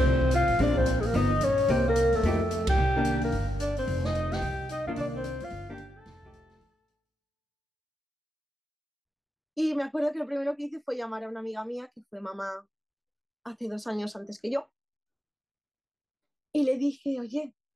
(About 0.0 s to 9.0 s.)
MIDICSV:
0, 0, Header, 1, 6, 480
1, 0, Start_track
1, 0, Tempo, 273349
1, 1054, Time_signature, 4, 2, 24, 8
1, 15881, End_track
2, 0, Start_track
2, 0, Title_t, "Clarinet"
2, 0, Program_c, 0, 71
2, 0, Note_on_c, 0, 72, 84
2, 537, Note_off_c, 0, 72, 0
2, 619, Note_on_c, 0, 77, 90
2, 1043, Note_off_c, 0, 77, 0
2, 1089, Note_on_c, 0, 74, 83
2, 1363, Note_on_c, 0, 72, 83
2, 1390, Note_off_c, 0, 74, 0
2, 1765, Note_on_c, 0, 68, 59
2, 1791, Note_off_c, 0, 72, 0
2, 1877, Note_on_c, 0, 70, 80
2, 1903, Note_off_c, 0, 68, 0
2, 2043, Note_on_c, 0, 75, 82
2, 2069, Note_off_c, 0, 70, 0
2, 2531, Note_on_c, 0, 73, 85
2, 2557, Note_off_c, 0, 75, 0
2, 2998, Note_on_c, 0, 72, 81
2, 3025, Note_off_c, 0, 73, 0
2, 3276, Note_off_c, 0, 72, 0
2, 3322, Note_on_c, 0, 70, 84
2, 3786, Note_on_c, 0, 69, 69
2, 3812, Note_off_c, 0, 70, 0
2, 4718, Note_off_c, 0, 69, 0
2, 4729, Note_on_c, 0, 79, 85
2, 5608, Note_off_c, 0, 79, 0
2, 5697, Note_on_c, 0, 70, 75
2, 6126, Note_off_c, 0, 70, 0
2, 6353, Note_on_c, 0, 74, 75
2, 6614, Note_off_c, 0, 74, 0
2, 6652, Note_on_c, 0, 72, 81
2, 7120, Note_on_c, 0, 75, 81
2, 7146, Note_off_c, 0, 72, 0
2, 7608, Note_on_c, 0, 79, 87
2, 7635, Note_off_c, 0, 75, 0
2, 8263, Note_off_c, 0, 79, 0
2, 8285, Note_on_c, 0, 75, 82
2, 8542, Note_off_c, 0, 75, 0
2, 8555, Note_on_c, 0, 77, 78
2, 8637, Note_off_c, 0, 77, 0
2, 8778, Note_on_c, 0, 74, 87
2, 8899, Note_off_c, 0, 74, 0
2, 9081, Note_on_c, 0, 72, 91
2, 9560, Note_on_c, 0, 77, 83
2, 9586, Note_off_c, 0, 72, 0
2, 10013, Note_off_c, 0, 77, 0
2, 10073, Note_on_c, 0, 79, 79
2, 10357, Note_off_c, 0, 79, 0
2, 10357, Note_on_c, 0, 79, 63
2, 10529, Note_on_c, 0, 81, 84
2, 10555, Note_off_c, 0, 79, 0
2, 12420, Note_off_c, 0, 81, 0
2, 15881, End_track
3, 0, Start_track
3, 0, Title_t, "Alto saxophone"
3, 0, Program_c, 1, 65
3, 0, Note_on_c, 1, 60, 77
3, 529, Note_off_c, 1, 60, 0
3, 597, Note_on_c, 1, 65, 79
3, 1031, Note_off_c, 1, 65, 0
3, 1054, Note_on_c, 1, 62, 64
3, 1342, Note_on_c, 1, 60, 72
3, 1368, Note_off_c, 1, 62, 0
3, 1758, Note_on_c, 1, 56, 46
3, 1784, Note_off_c, 1, 60, 0
3, 1844, Note_on_c, 1, 58, 68
3, 1870, Note_off_c, 1, 56, 0
3, 2034, Note_on_c, 1, 63, 78
3, 2060, Note_off_c, 1, 58, 0
3, 2517, Note_on_c, 1, 61, 69
3, 2543, Note_off_c, 1, 63, 0
3, 3009, Note_on_c, 1, 60, 64
3, 3035, Note_off_c, 1, 61, 0
3, 3281, Note_off_c, 1, 60, 0
3, 3291, Note_on_c, 1, 58, 62
3, 3775, Note_on_c, 1, 57, 53
3, 3801, Note_off_c, 1, 58, 0
3, 4698, Note_off_c, 1, 57, 0
3, 4709, Note_on_c, 1, 67, 76
3, 5598, Note_off_c, 1, 67, 0
3, 5670, Note_on_c, 1, 58, 55
3, 6112, Note_off_c, 1, 58, 0
3, 6319, Note_on_c, 1, 62, 64
3, 6596, Note_off_c, 1, 62, 0
3, 6635, Note_on_c, 1, 60, 64
3, 7109, Note_on_c, 1, 63, 71
3, 7135, Note_off_c, 1, 60, 0
3, 7582, Note_on_c, 1, 67, 65
3, 7608, Note_off_c, 1, 63, 0
3, 8249, Note_off_c, 1, 67, 0
3, 8264, Note_on_c, 1, 63, 63
3, 8530, Note_off_c, 1, 63, 0
3, 8561, Note_on_c, 1, 65, 61
3, 8641, Note_off_c, 1, 65, 0
3, 8735, Note_on_c, 1, 62, 61
3, 8866, Note_off_c, 1, 62, 0
3, 9043, Note_on_c, 1, 60, 69
3, 9525, Note_on_c, 1, 65, 72
3, 9551, Note_off_c, 1, 60, 0
3, 9992, Note_off_c, 1, 65, 0
3, 10002, Note_on_c, 1, 67, 80
3, 10309, Note_off_c, 1, 67, 0
3, 10309, Note_on_c, 1, 67, 55
3, 10474, Note_on_c, 1, 69, 82
3, 10500, Note_off_c, 1, 67, 0
3, 12392, Note_off_c, 1, 69, 0
3, 15881, End_track
4, 0, Start_track
4, 0, Title_t, "Hollow-body jazz guitar"
4, 0, Program_c, 2, 26
4, 0, Note_on_c, 2, 53, 47
4, 0, Note_on_c, 2, 57, 42
4, 0, Note_on_c, 2, 63, 48
4, 0, Note_on_c, 2, 67, 53
4, 326, Note_off_c, 2, 53, 0
4, 330, Note_off_c, 2, 57, 0
4, 332, Note_off_c, 2, 67, 0
4, 336, Note_off_c, 2, 63, 0
4, 1055, Note_on_c, 2, 60, 60
4, 1056, Note_on_c, 2, 56, 54
4, 1076, Note_on_c, 2, 62, 52
4, 1317, Note_off_c, 2, 60, 0
4, 1318, Note_off_c, 2, 56, 0
4, 1328, Note_off_c, 2, 62, 0
4, 2008, Note_on_c, 2, 53, 56
4, 2020, Note_on_c, 2, 59, 67
4, 2030, Note_on_c, 2, 63, 70
4, 2272, Note_off_c, 2, 53, 0
4, 2278, Note_off_c, 2, 59, 0
4, 2283, Note_off_c, 2, 63, 0
4, 2979, Note_on_c, 2, 58, 54
4, 2987, Note_on_c, 2, 63, 60
4, 2992, Note_on_c, 2, 67, 65
4, 3237, Note_off_c, 2, 58, 0
4, 3241, Note_off_c, 2, 63, 0
4, 3243, Note_off_c, 2, 67, 0
4, 3961, Note_on_c, 2, 57, 61
4, 3963, Note_on_c, 2, 53, 57
4, 3979, Note_on_c, 2, 63, 56
4, 3988, Note_on_c, 2, 67, 60
4, 4208, Note_off_c, 2, 53, 0
4, 4208, Note_off_c, 2, 57, 0
4, 4217, Note_off_c, 2, 63, 0
4, 4221, Note_off_c, 2, 67, 0
4, 5207, Note_on_c, 2, 51, 59
4, 5227, Note_on_c, 2, 58, 49
4, 5232, Note_on_c, 2, 62, 56
4, 5823, Note_off_c, 2, 51, 0
4, 5833, Note_off_c, 2, 58, 0
4, 5836, Note_off_c, 2, 62, 0
4, 8568, Note_on_c, 2, 51, 58
4, 8586, Note_on_c, 2, 62, 57
4, 8588, Note_on_c, 2, 58, 56
4, 9186, Note_off_c, 2, 51, 0
4, 9195, Note_off_c, 2, 62, 0
4, 9196, Note_off_c, 2, 58, 0
4, 10001, Note_on_c, 2, 51, 46
4, 10008, Note_on_c, 2, 58, 54
4, 10018, Note_on_c, 2, 62, 62
4, 10162, Note_off_c, 2, 51, 0
4, 10165, Note_off_c, 2, 58, 0
4, 10170, Note_off_c, 2, 62, 0
4, 10979, Note_on_c, 2, 53, 46
4, 10991, Note_on_c, 2, 57, 47
4, 10993, Note_on_c, 2, 63, 51
4, 10998, Note_on_c, 2, 67, 58
4, 11593, Note_off_c, 2, 53, 0
4, 11599, Note_off_c, 2, 57, 0
4, 11600, Note_off_c, 2, 63, 0
4, 11603, Note_off_c, 2, 67, 0
4, 15881, End_track
5, 0, Start_track
5, 0, Title_t, "Upright bass"
5, 0, Program_c, 3, 32
5, 70, Note_on_c, 3, 36, 85
5, 799, Note_off_c, 3, 36, 0
5, 854, Note_on_c, 3, 33, 63
5, 1020, Note_off_c, 3, 33, 0
5, 1031, Note_on_c, 3, 34, 90
5, 1951, Note_off_c, 3, 34, 0
5, 1993, Note_on_c, 3, 31, 85
5, 2446, Note_off_c, 3, 31, 0
5, 2476, Note_on_c, 3, 34, 72
5, 2928, Note_off_c, 3, 34, 0
5, 2954, Note_on_c, 3, 36, 83
5, 3679, Note_off_c, 3, 36, 0
5, 3727, Note_on_c, 3, 42, 63
5, 3907, Note_off_c, 3, 42, 0
5, 3915, Note_on_c, 3, 41, 77
5, 4833, Note_off_c, 3, 41, 0
5, 4880, Note_on_c, 3, 36, 81
5, 5796, Note_off_c, 3, 36, 0
5, 5838, Note_on_c, 3, 31, 74
5, 6755, Note_off_c, 3, 31, 0
5, 6802, Note_on_c, 3, 29, 80
5, 7718, Note_off_c, 3, 29, 0
5, 7759, Note_on_c, 3, 36, 74
5, 8484, Note_off_c, 3, 36, 0
5, 8540, Note_on_c, 3, 43, 58
5, 8702, Note_off_c, 3, 43, 0
5, 8713, Note_on_c, 3, 36, 81
5, 9441, Note_off_c, 3, 36, 0
5, 9503, Note_on_c, 3, 43, 57
5, 9661, Note_off_c, 3, 43, 0
5, 9672, Note_on_c, 3, 31, 82
5, 10595, Note_off_c, 3, 31, 0
5, 10637, Note_on_c, 3, 29, 82
5, 11558, Note_off_c, 3, 29, 0
5, 11608, Note_on_c, 3, 33, 73
5, 12524, Note_off_c, 3, 33, 0
5, 15881, End_track
6, 0, Start_track
6, 0, Title_t, "Drums"
6, 376, Note_on_c, 9, 36, 53
6, 545, Note_on_c, 9, 42, 50
6, 551, Note_off_c, 9, 36, 0
6, 720, Note_off_c, 9, 42, 0
6, 836, Note_on_c, 9, 46, 34
6, 1012, Note_off_c, 9, 46, 0
6, 1031, Note_on_c, 9, 46, 37
6, 1038, Note_on_c, 9, 36, 32
6, 1207, Note_off_c, 9, 46, 0
6, 1214, Note_off_c, 9, 36, 0
6, 1330, Note_on_c, 9, 36, 46
6, 1505, Note_off_c, 9, 36, 0
6, 1507, Note_on_c, 9, 42, 49
6, 1682, Note_off_c, 9, 42, 0
6, 1803, Note_on_c, 9, 46, 35
6, 1978, Note_off_c, 9, 46, 0
6, 1995, Note_on_c, 9, 46, 39
6, 1997, Note_on_c, 9, 36, 27
6, 2171, Note_off_c, 9, 46, 0
6, 2173, Note_off_c, 9, 36, 0
6, 2471, Note_on_c, 9, 42, 52
6, 2647, Note_off_c, 9, 42, 0
6, 2767, Note_on_c, 9, 46, 34
6, 2943, Note_off_c, 9, 46, 0
6, 2954, Note_on_c, 9, 46, 40
6, 2960, Note_on_c, 9, 36, 29
6, 3130, Note_off_c, 9, 46, 0
6, 3136, Note_off_c, 9, 36, 0
6, 3434, Note_on_c, 9, 42, 51
6, 3610, Note_off_c, 9, 42, 0
6, 3731, Note_on_c, 9, 46, 32
6, 3906, Note_off_c, 9, 46, 0
6, 3919, Note_on_c, 9, 46, 39
6, 3921, Note_on_c, 9, 36, 30
6, 4095, Note_off_c, 9, 46, 0
6, 4097, Note_off_c, 9, 36, 0
6, 4402, Note_on_c, 9, 42, 47
6, 4577, Note_off_c, 9, 42, 0
6, 4687, Note_on_c, 9, 51, 62
6, 4694, Note_on_c, 9, 36, 66
6, 4862, Note_off_c, 9, 51, 0
6, 4870, Note_off_c, 9, 36, 0
6, 5349, Note_on_c, 9, 42, 44
6, 5525, Note_off_c, 9, 42, 0
6, 5643, Note_on_c, 9, 46, 33
6, 5818, Note_off_c, 9, 46, 0
6, 5832, Note_on_c, 9, 46, 37
6, 5843, Note_on_c, 9, 36, 28
6, 6007, Note_off_c, 9, 46, 0
6, 6018, Note_off_c, 9, 36, 0
6, 6317, Note_on_c, 9, 42, 49
6, 6493, Note_off_c, 9, 42, 0
6, 6611, Note_on_c, 9, 46, 33
6, 6787, Note_off_c, 9, 46, 0
6, 6803, Note_on_c, 9, 46, 41
6, 6809, Note_on_c, 9, 36, 27
6, 6979, Note_off_c, 9, 46, 0
6, 6985, Note_off_c, 9, 36, 0
6, 7101, Note_on_c, 9, 38, 34
6, 7277, Note_off_c, 9, 38, 0
6, 7287, Note_on_c, 9, 42, 42
6, 7463, Note_off_c, 9, 42, 0
6, 7579, Note_on_c, 9, 46, 33
6, 7588, Note_on_c, 9, 38, 42
6, 7755, Note_off_c, 9, 46, 0
6, 7758, Note_on_c, 9, 46, 37
6, 7764, Note_off_c, 9, 38, 0
6, 7767, Note_on_c, 9, 36, 29
6, 7934, Note_off_c, 9, 46, 0
6, 7942, Note_off_c, 9, 36, 0
6, 8238, Note_on_c, 9, 42, 46
6, 8414, Note_off_c, 9, 42, 0
6, 8711, Note_on_c, 9, 46, 38
6, 8724, Note_on_c, 9, 36, 28
6, 8887, Note_off_c, 9, 46, 0
6, 8899, Note_off_c, 9, 36, 0
6, 9199, Note_on_c, 9, 42, 44
6, 9375, Note_off_c, 9, 42, 0
6, 9485, Note_on_c, 9, 46, 35
6, 9661, Note_off_c, 9, 46, 0
6, 9661, Note_on_c, 9, 46, 33
6, 9679, Note_on_c, 9, 36, 28
6, 9837, Note_off_c, 9, 46, 0
6, 9855, Note_off_c, 9, 36, 0
6, 10147, Note_on_c, 9, 42, 42
6, 10323, Note_off_c, 9, 42, 0
6, 10633, Note_on_c, 9, 46, 37
6, 10642, Note_on_c, 9, 36, 27
6, 10642, Note_on_c, 9, 38, 30
6, 10809, Note_off_c, 9, 46, 0
6, 10817, Note_off_c, 9, 36, 0
6, 10817, Note_off_c, 9, 38, 0
6, 10939, Note_on_c, 9, 36, 44
6, 11115, Note_off_c, 9, 36, 0
6, 11122, Note_on_c, 9, 42, 42
6, 11298, Note_off_c, 9, 42, 0
6, 11407, Note_on_c, 9, 46, 31
6, 11416, Note_on_c, 9, 38, 28
6, 11583, Note_off_c, 9, 46, 0
6, 11592, Note_off_c, 9, 38, 0
6, 11604, Note_on_c, 9, 46, 36
6, 11607, Note_on_c, 9, 36, 25
6, 11779, Note_off_c, 9, 46, 0
6, 11783, Note_off_c, 9, 36, 0
6, 12081, Note_on_c, 9, 42, 46
6, 12257, Note_off_c, 9, 42, 0
6, 12381, Note_on_c, 9, 46, 32
6, 12557, Note_off_c, 9, 46, 0
6, 15881, End_track
0, 0, End_of_file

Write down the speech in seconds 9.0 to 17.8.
Y me acuerdo que lo primero que hice fue llamar a una amiga mía que fue mamá hace dos años antes que yo. Y le dije, oye,